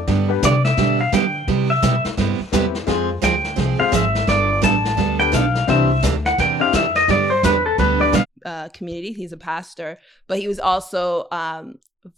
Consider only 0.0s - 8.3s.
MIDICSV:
0, 0, Header, 1, 7, 480
1, 0, Start_track
1, 0, Key_signature, 0, "major"
1, 0, Tempo, 350467
1, 103, Time_signature, 4, 2, 24, 8
1, 11310, End_track
2, 0, Start_track
2, 0, Title_t, "Pedal steel guitar"
2, 0, Program_c, 0, 26
2, 618, Note_on_c, 0, 74, 80
2, 881, Note_off_c, 0, 74, 0
2, 887, Note_on_c, 0, 76, 85
2, 1333, Note_off_c, 0, 76, 0
2, 1378, Note_on_c, 0, 77, 82
2, 1544, Note_off_c, 0, 77, 0
2, 1561, Note_on_c, 0, 79, 85
2, 2282, Note_off_c, 0, 79, 0
2, 2330, Note_on_c, 0, 76, 87
2, 2775, Note_off_c, 0, 76, 0
2, 4437, Note_on_c, 0, 79, 81
2, 5160, Note_off_c, 0, 79, 0
2, 5199, Note_on_c, 0, 77, 89
2, 5375, Note_off_c, 0, 77, 0
2, 5408, Note_on_c, 0, 76, 80
2, 5844, Note_off_c, 0, 76, 0
2, 5873, Note_on_c, 0, 74, 80
2, 6316, Note_off_c, 0, 74, 0
2, 6354, Note_on_c, 0, 81, 96
2, 7078, Note_off_c, 0, 81, 0
2, 7115, Note_on_c, 0, 79, 93
2, 7293, Note_off_c, 0, 79, 0
2, 7320, Note_on_c, 0, 77, 80
2, 7760, Note_off_c, 0, 77, 0
2, 7805, Note_on_c, 0, 76, 79
2, 8242, Note_off_c, 0, 76, 0
2, 8576, Note_on_c, 0, 78, 83
2, 8744, Note_off_c, 0, 78, 0
2, 8767, Note_on_c, 0, 79, 92
2, 9050, Note_off_c, 0, 79, 0
2, 9057, Note_on_c, 0, 77, 91
2, 9224, Note_off_c, 0, 77, 0
2, 9250, Note_on_c, 0, 76, 75
2, 9532, Note_off_c, 0, 76, 0
2, 9532, Note_on_c, 0, 75, 78
2, 9702, Note_off_c, 0, 75, 0
2, 9733, Note_on_c, 0, 74, 85
2, 9999, Note_on_c, 0, 72, 86
2, 10013, Note_off_c, 0, 74, 0
2, 10174, Note_off_c, 0, 72, 0
2, 10198, Note_on_c, 0, 71, 75
2, 10484, Note_off_c, 0, 71, 0
2, 10489, Note_on_c, 0, 69, 81
2, 10659, Note_off_c, 0, 69, 0
2, 10675, Note_on_c, 0, 71, 70
2, 10963, Note_off_c, 0, 71, 0
2, 10970, Note_on_c, 0, 74, 91
2, 11140, Note_off_c, 0, 74, 0
2, 11163, Note_on_c, 0, 77, 96
2, 11310, Note_off_c, 0, 77, 0
2, 11310, End_track
3, 0, Start_track
3, 0, Title_t, "Upright piano"
3, 0, Program_c, 1, 0
3, 390, Note_on_c, 1, 55, 68
3, 393, Note_on_c, 1, 59, 63
3, 397, Note_on_c, 1, 62, 59
3, 402, Note_on_c, 1, 67, 67
3, 409, Note_on_c, 1, 71, 77
3, 557, Note_off_c, 1, 55, 0
3, 559, Note_off_c, 1, 59, 0
3, 561, Note_off_c, 1, 62, 0
3, 563, Note_off_c, 1, 67, 0
3, 567, Note_off_c, 1, 71, 0
3, 3448, Note_on_c, 1, 59, 57
3, 3451, Note_on_c, 1, 60, 53
3, 3462, Note_on_c, 1, 64, 52
3, 3464, Note_on_c, 1, 67, 56
3, 3470, Note_on_c, 1, 71, 61
3, 3729, Note_off_c, 1, 59, 0
3, 3731, Note_off_c, 1, 60, 0
3, 3736, Note_off_c, 1, 64, 0
3, 3738, Note_off_c, 1, 67, 0
3, 3740, Note_off_c, 1, 71, 0
3, 3924, Note_on_c, 1, 56, 66
3, 3928, Note_on_c, 1, 60, 59
3, 3936, Note_on_c, 1, 65, 58
3, 3938, Note_on_c, 1, 68, 58
3, 3945, Note_on_c, 1, 72, 71
3, 4207, Note_off_c, 1, 56, 0
3, 4209, Note_off_c, 1, 60, 0
3, 4213, Note_off_c, 1, 65, 0
3, 4215, Note_off_c, 1, 68, 0
3, 4218, Note_off_c, 1, 72, 0
3, 5184, Note_on_c, 1, 56, 62
3, 5194, Note_on_c, 1, 60, 59
3, 5197, Note_on_c, 1, 65, 64
3, 5203, Note_on_c, 1, 68, 63
3, 5208, Note_on_c, 1, 72, 76
3, 5355, Note_off_c, 1, 56, 0
3, 5360, Note_off_c, 1, 60, 0
3, 5362, Note_off_c, 1, 65, 0
3, 5365, Note_off_c, 1, 68, 0
3, 5368, Note_off_c, 1, 72, 0
3, 7107, Note_on_c, 1, 59, 63
3, 7113, Note_on_c, 1, 62, 62
3, 7114, Note_on_c, 1, 67, 61
3, 7127, Note_on_c, 1, 69, 60
3, 7129, Note_on_c, 1, 71, 74
3, 7277, Note_off_c, 1, 59, 0
3, 7280, Note_off_c, 1, 62, 0
3, 7281, Note_off_c, 1, 67, 0
3, 7287, Note_off_c, 1, 69, 0
3, 7288, Note_off_c, 1, 71, 0
3, 7767, Note_on_c, 1, 60, 71
3, 7772, Note_on_c, 1, 62, 68
3, 7780, Note_on_c, 1, 64, 65
3, 7784, Note_on_c, 1, 67, 64
3, 7789, Note_on_c, 1, 72, 82
3, 8049, Note_off_c, 1, 60, 0
3, 8051, Note_off_c, 1, 62, 0
3, 8055, Note_off_c, 1, 64, 0
3, 8057, Note_off_c, 1, 67, 0
3, 8060, Note_off_c, 1, 72, 0
3, 9033, Note_on_c, 1, 60, 67
3, 9035, Note_on_c, 1, 62, 59
3, 9043, Note_on_c, 1, 64, 64
3, 9045, Note_on_c, 1, 67, 64
3, 9054, Note_on_c, 1, 72, 72
3, 9199, Note_off_c, 1, 60, 0
3, 9201, Note_off_c, 1, 62, 0
3, 9205, Note_off_c, 1, 64, 0
3, 9206, Note_off_c, 1, 67, 0
3, 9210, Note_off_c, 1, 72, 0
3, 10948, Note_on_c, 1, 55, 68
3, 10951, Note_on_c, 1, 59, 63
3, 10957, Note_on_c, 1, 62, 69
3, 10964, Note_on_c, 1, 67, 67
3, 10971, Note_on_c, 1, 71, 81
3, 11117, Note_off_c, 1, 55, 0
3, 11118, Note_off_c, 1, 59, 0
3, 11121, Note_off_c, 1, 62, 0
3, 11124, Note_off_c, 1, 67, 0
3, 11128, Note_off_c, 1, 71, 0
3, 11310, End_track
4, 0, Start_track
4, 0, Title_t, "Steel-string acoustic guitar"
4, 0, Program_c, 2, 25
4, 103, Note_on_c, 2, 50, 59
4, 104, Note_on_c, 2, 55, 53
4, 111, Note_on_c, 2, 59, 57
4, 115, Note_on_c, 2, 67, 62
4, 116, Note_on_c, 2, 62, 62
4, 397, Note_off_c, 2, 50, 0
4, 397, Note_off_c, 2, 55, 0
4, 401, Note_off_c, 2, 59, 0
4, 403, Note_off_c, 2, 62, 0
4, 403, Note_off_c, 2, 67, 0
4, 586, Note_on_c, 2, 50, 79
4, 587, Note_on_c, 2, 55, 81
4, 596, Note_on_c, 2, 59, 76
4, 604, Note_on_c, 2, 62, 75
4, 604, Note_on_c, 2, 67, 73
4, 740, Note_off_c, 2, 50, 0
4, 741, Note_off_c, 2, 55, 0
4, 745, Note_off_c, 2, 59, 0
4, 749, Note_off_c, 2, 62, 0
4, 749, Note_off_c, 2, 67, 0
4, 1056, Note_on_c, 2, 50, 54
4, 1064, Note_on_c, 2, 55, 54
4, 1069, Note_on_c, 2, 59, 55
4, 1071, Note_on_c, 2, 62, 59
4, 1082, Note_on_c, 2, 67, 58
4, 1354, Note_off_c, 2, 50, 0
4, 1357, Note_off_c, 2, 55, 0
4, 1360, Note_off_c, 2, 59, 0
4, 1361, Note_off_c, 2, 62, 0
4, 1367, Note_off_c, 2, 67, 0
4, 1539, Note_on_c, 2, 50, 76
4, 1546, Note_on_c, 2, 55, 77
4, 1548, Note_on_c, 2, 59, 72
4, 1556, Note_on_c, 2, 62, 73
4, 1557, Note_on_c, 2, 67, 76
4, 1697, Note_off_c, 2, 50, 0
4, 1700, Note_off_c, 2, 55, 0
4, 1701, Note_off_c, 2, 59, 0
4, 1706, Note_off_c, 2, 62, 0
4, 1706, Note_off_c, 2, 67, 0
4, 2025, Note_on_c, 2, 48, 52
4, 2026, Note_on_c, 2, 55, 57
4, 2032, Note_on_c, 2, 59, 61
4, 2035, Note_on_c, 2, 64, 61
4, 2038, Note_on_c, 2, 67, 58
4, 2318, Note_off_c, 2, 48, 0
4, 2319, Note_off_c, 2, 55, 0
4, 2322, Note_off_c, 2, 59, 0
4, 2324, Note_off_c, 2, 64, 0
4, 2325, Note_off_c, 2, 67, 0
4, 2498, Note_on_c, 2, 48, 77
4, 2506, Note_on_c, 2, 55, 70
4, 2511, Note_on_c, 2, 59, 80
4, 2515, Note_on_c, 2, 64, 84
4, 2515, Note_on_c, 2, 67, 79
4, 2657, Note_off_c, 2, 48, 0
4, 2660, Note_off_c, 2, 55, 0
4, 2663, Note_off_c, 2, 59, 0
4, 2665, Note_off_c, 2, 64, 0
4, 2665, Note_off_c, 2, 67, 0
4, 2977, Note_on_c, 2, 48, 59
4, 2982, Note_on_c, 2, 55, 51
4, 2988, Note_on_c, 2, 59, 59
4, 2991, Note_on_c, 2, 64, 62
4, 2995, Note_on_c, 2, 67, 61
4, 3275, Note_off_c, 2, 48, 0
4, 3277, Note_off_c, 2, 55, 0
4, 3280, Note_off_c, 2, 59, 0
4, 3282, Note_off_c, 2, 64, 0
4, 3284, Note_off_c, 2, 67, 0
4, 3459, Note_on_c, 2, 48, 68
4, 3468, Note_on_c, 2, 55, 75
4, 3471, Note_on_c, 2, 59, 78
4, 3477, Note_on_c, 2, 64, 79
4, 3481, Note_on_c, 2, 67, 82
4, 3617, Note_off_c, 2, 48, 0
4, 3622, Note_off_c, 2, 55, 0
4, 3623, Note_off_c, 2, 59, 0
4, 3626, Note_off_c, 2, 64, 0
4, 3628, Note_off_c, 2, 67, 0
4, 3926, Note_on_c, 2, 53, 50
4, 3937, Note_on_c, 2, 60, 56
4, 3941, Note_on_c, 2, 65, 58
4, 3947, Note_on_c, 2, 68, 56
4, 4229, Note_off_c, 2, 53, 0
4, 4235, Note_off_c, 2, 60, 0
4, 4237, Note_off_c, 2, 65, 0
4, 4240, Note_off_c, 2, 68, 0
4, 4405, Note_on_c, 2, 53, 77
4, 4412, Note_on_c, 2, 60, 78
4, 4420, Note_on_c, 2, 65, 80
4, 4427, Note_on_c, 2, 68, 80
4, 4570, Note_off_c, 2, 53, 0
4, 4574, Note_off_c, 2, 60, 0
4, 4578, Note_off_c, 2, 65, 0
4, 4582, Note_off_c, 2, 68, 0
4, 4875, Note_on_c, 2, 53, 58
4, 4880, Note_on_c, 2, 60, 63
4, 4887, Note_on_c, 2, 65, 52
4, 4895, Note_on_c, 2, 68, 68
4, 5184, Note_off_c, 2, 53, 0
4, 5186, Note_off_c, 2, 60, 0
4, 5190, Note_off_c, 2, 65, 0
4, 5194, Note_off_c, 2, 68, 0
4, 5365, Note_on_c, 2, 53, 69
4, 5370, Note_on_c, 2, 60, 73
4, 5371, Note_on_c, 2, 65, 75
4, 5380, Note_on_c, 2, 68, 88
4, 5531, Note_off_c, 2, 53, 0
4, 5533, Note_off_c, 2, 60, 0
4, 5534, Note_off_c, 2, 65, 0
4, 5538, Note_off_c, 2, 68, 0
4, 5851, Note_on_c, 2, 55, 59
4, 5859, Note_on_c, 2, 59, 59
4, 5868, Note_on_c, 2, 62, 57
4, 5876, Note_on_c, 2, 69, 62
4, 6152, Note_off_c, 2, 55, 0
4, 6156, Note_off_c, 2, 59, 0
4, 6160, Note_off_c, 2, 62, 0
4, 6165, Note_off_c, 2, 69, 0
4, 6324, Note_on_c, 2, 55, 84
4, 6333, Note_on_c, 2, 59, 77
4, 6340, Note_on_c, 2, 62, 73
4, 6344, Note_on_c, 2, 69, 87
4, 6490, Note_off_c, 2, 55, 0
4, 6495, Note_off_c, 2, 59, 0
4, 6498, Note_off_c, 2, 62, 0
4, 6500, Note_off_c, 2, 69, 0
4, 6807, Note_on_c, 2, 55, 56
4, 6809, Note_on_c, 2, 59, 54
4, 6816, Note_on_c, 2, 62, 61
4, 6823, Note_on_c, 2, 69, 64
4, 7110, Note_off_c, 2, 55, 0
4, 7111, Note_off_c, 2, 59, 0
4, 7114, Note_off_c, 2, 62, 0
4, 7118, Note_off_c, 2, 69, 0
4, 7284, Note_on_c, 2, 55, 74
4, 7294, Note_on_c, 2, 59, 80
4, 7305, Note_on_c, 2, 62, 82
4, 7306, Note_on_c, 2, 69, 83
4, 7450, Note_off_c, 2, 55, 0
4, 7455, Note_off_c, 2, 59, 0
4, 7460, Note_off_c, 2, 62, 0
4, 7461, Note_off_c, 2, 69, 0
4, 7775, Note_on_c, 2, 48, 60
4, 7787, Note_on_c, 2, 52, 57
4, 7793, Note_on_c, 2, 62, 57
4, 7799, Note_on_c, 2, 67, 62
4, 8074, Note_off_c, 2, 48, 0
4, 8080, Note_off_c, 2, 52, 0
4, 8083, Note_off_c, 2, 62, 0
4, 8086, Note_off_c, 2, 67, 0
4, 8254, Note_on_c, 2, 48, 84
4, 8258, Note_on_c, 2, 52, 86
4, 8267, Note_on_c, 2, 62, 75
4, 8271, Note_on_c, 2, 67, 89
4, 8415, Note_off_c, 2, 48, 0
4, 8417, Note_off_c, 2, 52, 0
4, 8421, Note_off_c, 2, 62, 0
4, 8424, Note_off_c, 2, 67, 0
4, 8743, Note_on_c, 2, 48, 53
4, 8749, Note_on_c, 2, 52, 62
4, 8758, Note_on_c, 2, 62, 62
4, 8765, Note_on_c, 2, 67, 64
4, 9037, Note_off_c, 2, 48, 0
4, 9040, Note_off_c, 2, 52, 0
4, 9045, Note_off_c, 2, 62, 0
4, 9048, Note_off_c, 2, 67, 0
4, 9216, Note_on_c, 2, 48, 72
4, 9223, Note_on_c, 2, 52, 70
4, 9229, Note_on_c, 2, 62, 77
4, 9233, Note_on_c, 2, 67, 84
4, 9376, Note_off_c, 2, 48, 0
4, 9379, Note_off_c, 2, 52, 0
4, 9382, Note_off_c, 2, 62, 0
4, 9384, Note_off_c, 2, 67, 0
4, 9697, Note_on_c, 2, 50, 52
4, 9707, Note_on_c, 2, 55, 58
4, 9714, Note_on_c, 2, 59, 55
4, 9715, Note_on_c, 2, 62, 57
4, 9720, Note_on_c, 2, 67, 57
4, 9994, Note_off_c, 2, 50, 0
4, 9999, Note_off_c, 2, 55, 0
4, 10003, Note_off_c, 2, 59, 0
4, 10003, Note_off_c, 2, 62, 0
4, 10006, Note_off_c, 2, 67, 0
4, 10180, Note_on_c, 2, 50, 69
4, 10187, Note_on_c, 2, 55, 75
4, 10194, Note_on_c, 2, 59, 81
4, 10197, Note_on_c, 2, 62, 78
4, 10201, Note_on_c, 2, 67, 82
4, 10337, Note_off_c, 2, 50, 0
4, 10341, Note_off_c, 2, 55, 0
4, 10344, Note_off_c, 2, 59, 0
4, 10346, Note_off_c, 2, 62, 0
4, 10348, Note_off_c, 2, 67, 0
4, 10659, Note_on_c, 2, 50, 56
4, 10668, Note_on_c, 2, 55, 58
4, 10675, Note_on_c, 2, 59, 57
4, 10675, Note_on_c, 2, 62, 58
4, 10680, Note_on_c, 2, 67, 61
4, 10955, Note_off_c, 2, 50, 0
4, 10959, Note_off_c, 2, 55, 0
4, 10963, Note_off_c, 2, 59, 0
4, 10963, Note_off_c, 2, 62, 0
4, 10965, Note_off_c, 2, 67, 0
4, 11127, Note_on_c, 2, 50, 72
4, 11136, Note_on_c, 2, 55, 80
4, 11141, Note_on_c, 2, 59, 83
4, 11144, Note_on_c, 2, 62, 77
4, 11149, Note_on_c, 2, 67, 83
4, 11290, Note_off_c, 2, 50, 0
4, 11295, Note_off_c, 2, 55, 0
4, 11297, Note_off_c, 2, 59, 0
4, 11299, Note_off_c, 2, 62, 0
4, 11301, Note_off_c, 2, 67, 0
4, 11310, End_track
5, 0, Start_track
5, 0, Title_t, "Upright bass"
5, 0, Program_c, 3, 32
5, 104, Note_on_c, 3, 43, 84
5, 569, Note_off_c, 3, 43, 0
5, 585, Note_on_c, 3, 48, 89
5, 1050, Note_off_c, 3, 48, 0
5, 1058, Note_on_c, 3, 47, 81
5, 1527, Note_off_c, 3, 47, 0
5, 1538, Note_on_c, 3, 50, 80
5, 2007, Note_off_c, 3, 50, 0
5, 2021, Note_on_c, 3, 48, 75
5, 2488, Note_off_c, 3, 48, 0
5, 2500, Note_on_c, 3, 47, 89
5, 2784, Note_off_c, 3, 47, 0
5, 2980, Note_on_c, 3, 43, 82
5, 3264, Note_off_c, 3, 43, 0
5, 3461, Note_on_c, 3, 40, 85
5, 3928, Note_off_c, 3, 40, 0
5, 3937, Note_on_c, 3, 41, 76
5, 4407, Note_off_c, 3, 41, 0
5, 4417, Note_on_c, 3, 38, 82
5, 4887, Note_off_c, 3, 38, 0
5, 4897, Note_on_c, 3, 36, 78
5, 5183, Note_off_c, 3, 36, 0
5, 5376, Note_on_c, 3, 32, 87
5, 5846, Note_off_c, 3, 32, 0
5, 5854, Note_on_c, 3, 31, 81
5, 6325, Note_off_c, 3, 31, 0
5, 6336, Note_on_c, 3, 33, 91
5, 6806, Note_off_c, 3, 33, 0
5, 6819, Note_on_c, 3, 38, 90
5, 7288, Note_off_c, 3, 38, 0
5, 7298, Note_on_c, 3, 35, 92
5, 7767, Note_off_c, 3, 35, 0
5, 7777, Note_on_c, 3, 36, 85
5, 8246, Note_off_c, 3, 36, 0
5, 8259, Note_on_c, 3, 38, 91
5, 8727, Note_off_c, 3, 38, 0
5, 8741, Note_on_c, 3, 40, 79
5, 9209, Note_off_c, 3, 40, 0
5, 9219, Note_on_c, 3, 41, 85
5, 9687, Note_off_c, 3, 41, 0
5, 9700, Note_on_c, 3, 43, 79
5, 10167, Note_off_c, 3, 43, 0
5, 10181, Note_on_c, 3, 40, 92
5, 10648, Note_off_c, 3, 40, 0
5, 10659, Note_on_c, 3, 38, 85
5, 11127, Note_off_c, 3, 38, 0
5, 11136, Note_on_c, 3, 35, 85
5, 11310, Note_off_c, 3, 35, 0
5, 11310, End_track
6, 0, Start_track
6, 0, Title_t, "Muted upright bass strokes"
6, 2801, Note_on_c, 9, 29, 38
6, 2938, Note_off_c, 9, 29, 0
6, 3280, Note_on_c, 9, 29, 42
6, 3417, Note_off_c, 9, 29, 0
6, 5201, Note_on_c, 9, 29, 43
6, 5338, Note_off_c, 9, 29, 0
6, 11310, End_track
7, 0, Start_track
7, 0, Title_t, "Drums"
7, 102, Note_on_c, 9, 25, 43
7, 102, Note_on_c, 9, 38, 47
7, 103, Note_on_c, 9, 36, 28
7, 239, Note_off_c, 9, 38, 0
7, 240, Note_off_c, 9, 36, 0
7, 582, Note_on_c, 9, 36, 26
7, 582, Note_on_c, 9, 38, 61
7, 582, Note_on_c, 9, 44, 55
7, 719, Note_off_c, 9, 36, 0
7, 719, Note_off_c, 9, 38, 0
7, 719, Note_off_c, 9, 44, 0
7, 884, Note_on_c, 9, 38, 45
7, 1021, Note_off_c, 9, 38, 0
7, 1059, Note_off_c, 9, 25, 0
7, 1059, Note_on_c, 9, 25, 50
7, 1059, Note_on_c, 9, 38, 43
7, 1061, Note_on_c, 9, 36, 19
7, 1196, Note_off_c, 9, 38, 0
7, 1198, Note_off_c, 9, 36, 0
7, 1540, Note_on_c, 9, 38, 60
7, 1540, Note_on_c, 9, 44, 56
7, 1541, Note_on_c, 9, 36, 25
7, 1677, Note_off_c, 9, 36, 0
7, 1677, Note_off_c, 9, 38, 0
7, 1677, Note_off_c, 9, 44, 0
7, 2021, Note_on_c, 9, 36, 29
7, 2022, Note_off_c, 9, 25, 0
7, 2022, Note_on_c, 9, 25, 50
7, 2022, Note_on_c, 9, 38, 43
7, 2158, Note_off_c, 9, 36, 0
7, 2159, Note_off_c, 9, 38, 0
7, 2498, Note_on_c, 9, 38, 60
7, 2498, Note_on_c, 9, 44, 60
7, 2500, Note_on_c, 9, 36, 29
7, 2635, Note_off_c, 9, 38, 0
7, 2635, Note_off_c, 9, 44, 0
7, 2637, Note_off_c, 9, 36, 0
7, 2804, Note_on_c, 9, 38, 42
7, 2941, Note_off_c, 9, 38, 0
7, 2979, Note_on_c, 9, 36, 20
7, 2981, Note_off_c, 9, 25, 0
7, 2981, Note_on_c, 9, 25, 45
7, 2981, Note_on_c, 9, 38, 46
7, 3116, Note_off_c, 9, 36, 0
7, 3118, Note_off_c, 9, 38, 0
7, 3459, Note_on_c, 9, 36, 25
7, 3462, Note_on_c, 9, 38, 63
7, 3462, Note_on_c, 9, 44, 62
7, 3596, Note_off_c, 9, 36, 0
7, 3599, Note_off_c, 9, 38, 0
7, 3599, Note_off_c, 9, 44, 0
7, 3764, Note_on_c, 9, 38, 39
7, 3901, Note_off_c, 9, 38, 0
7, 3938, Note_on_c, 9, 36, 27
7, 3939, Note_off_c, 9, 25, 0
7, 3939, Note_on_c, 9, 25, 55
7, 3939, Note_on_c, 9, 38, 47
7, 4075, Note_off_c, 9, 36, 0
7, 4076, Note_off_c, 9, 38, 0
7, 4417, Note_on_c, 9, 36, 19
7, 4421, Note_on_c, 9, 38, 61
7, 4421, Note_on_c, 9, 44, 54
7, 4554, Note_off_c, 9, 36, 0
7, 4558, Note_off_c, 9, 38, 0
7, 4558, Note_off_c, 9, 44, 0
7, 4719, Note_on_c, 9, 38, 41
7, 4856, Note_off_c, 9, 38, 0
7, 4896, Note_on_c, 9, 36, 22
7, 4900, Note_off_c, 9, 25, 0
7, 4900, Note_on_c, 9, 25, 53
7, 4900, Note_on_c, 9, 38, 47
7, 5033, Note_off_c, 9, 36, 0
7, 5037, Note_off_c, 9, 38, 0
7, 5376, Note_on_c, 9, 36, 25
7, 5376, Note_on_c, 9, 38, 59
7, 5376, Note_on_c, 9, 44, 64
7, 5513, Note_off_c, 9, 36, 0
7, 5513, Note_off_c, 9, 38, 0
7, 5513, Note_off_c, 9, 44, 0
7, 5682, Note_on_c, 9, 38, 41
7, 5819, Note_off_c, 9, 38, 0
7, 5855, Note_on_c, 9, 36, 28
7, 5856, Note_off_c, 9, 25, 0
7, 5856, Note_on_c, 9, 25, 52
7, 5856, Note_on_c, 9, 38, 46
7, 5992, Note_off_c, 9, 36, 0
7, 5993, Note_off_c, 9, 38, 0
7, 6336, Note_on_c, 9, 36, 28
7, 6337, Note_on_c, 9, 38, 64
7, 6337, Note_on_c, 9, 44, 55
7, 6473, Note_off_c, 9, 36, 0
7, 6474, Note_off_c, 9, 38, 0
7, 6474, Note_off_c, 9, 44, 0
7, 6644, Note_on_c, 9, 38, 42
7, 6781, Note_off_c, 9, 38, 0
7, 6818, Note_on_c, 9, 36, 23
7, 6823, Note_off_c, 9, 25, 0
7, 6823, Note_on_c, 9, 25, 47
7, 6823, Note_on_c, 9, 38, 43
7, 6955, Note_off_c, 9, 36, 0
7, 6960, Note_off_c, 9, 38, 0
7, 7298, Note_on_c, 9, 36, 25
7, 7299, Note_on_c, 9, 38, 63
7, 7299, Note_on_c, 9, 44, 57
7, 7435, Note_off_c, 9, 36, 0
7, 7436, Note_off_c, 9, 38, 0
7, 7436, Note_off_c, 9, 44, 0
7, 7603, Note_on_c, 9, 38, 40
7, 7740, Note_off_c, 9, 38, 0
7, 7780, Note_off_c, 9, 25, 0
7, 7780, Note_on_c, 9, 25, 50
7, 7780, Note_on_c, 9, 36, 20
7, 7780, Note_on_c, 9, 38, 46
7, 7917, Note_off_c, 9, 36, 0
7, 7917, Note_off_c, 9, 38, 0
7, 8261, Note_on_c, 9, 36, 25
7, 8261, Note_on_c, 9, 38, 62
7, 8261, Note_on_c, 9, 44, 61
7, 8398, Note_off_c, 9, 36, 0
7, 8398, Note_off_c, 9, 38, 0
7, 8398, Note_off_c, 9, 44, 0
7, 8565, Note_on_c, 9, 38, 41
7, 8702, Note_off_c, 9, 38, 0
7, 8741, Note_off_c, 9, 25, 0
7, 8741, Note_on_c, 9, 25, 43
7, 8741, Note_on_c, 9, 36, 25
7, 8741, Note_on_c, 9, 38, 45
7, 8878, Note_off_c, 9, 36, 0
7, 8878, Note_off_c, 9, 38, 0
7, 9220, Note_on_c, 9, 36, 26
7, 9220, Note_on_c, 9, 38, 66
7, 9220, Note_on_c, 9, 44, 51
7, 9357, Note_off_c, 9, 36, 0
7, 9357, Note_off_c, 9, 38, 0
7, 9357, Note_off_c, 9, 44, 0
7, 9523, Note_on_c, 9, 38, 42
7, 9660, Note_off_c, 9, 38, 0
7, 9700, Note_off_c, 9, 25, 0
7, 9700, Note_on_c, 9, 25, 46
7, 9700, Note_on_c, 9, 38, 43
7, 9701, Note_on_c, 9, 36, 27
7, 9837, Note_off_c, 9, 38, 0
7, 9838, Note_off_c, 9, 36, 0
7, 10181, Note_on_c, 9, 36, 18
7, 10183, Note_on_c, 9, 38, 64
7, 10183, Note_on_c, 9, 44, 62
7, 10317, Note_off_c, 9, 36, 0
7, 10320, Note_off_c, 9, 38, 0
7, 10320, Note_off_c, 9, 44, 0
7, 10659, Note_on_c, 9, 36, 23
7, 10663, Note_off_c, 9, 25, 0
7, 10663, Note_on_c, 9, 25, 46
7, 10663, Note_on_c, 9, 38, 41
7, 10796, Note_off_c, 9, 36, 0
7, 10800, Note_off_c, 9, 38, 0
7, 11137, Note_on_c, 9, 36, 27
7, 11138, Note_on_c, 9, 38, 58
7, 11138, Note_on_c, 9, 44, 54
7, 11274, Note_off_c, 9, 36, 0
7, 11275, Note_off_c, 9, 38, 0
7, 11275, Note_off_c, 9, 44, 0
7, 11310, Note_off_c, 9, 25, 0
7, 11310, End_track
0, 0, End_of_file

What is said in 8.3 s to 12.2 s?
uh, community. He's a pastor, but he was also um,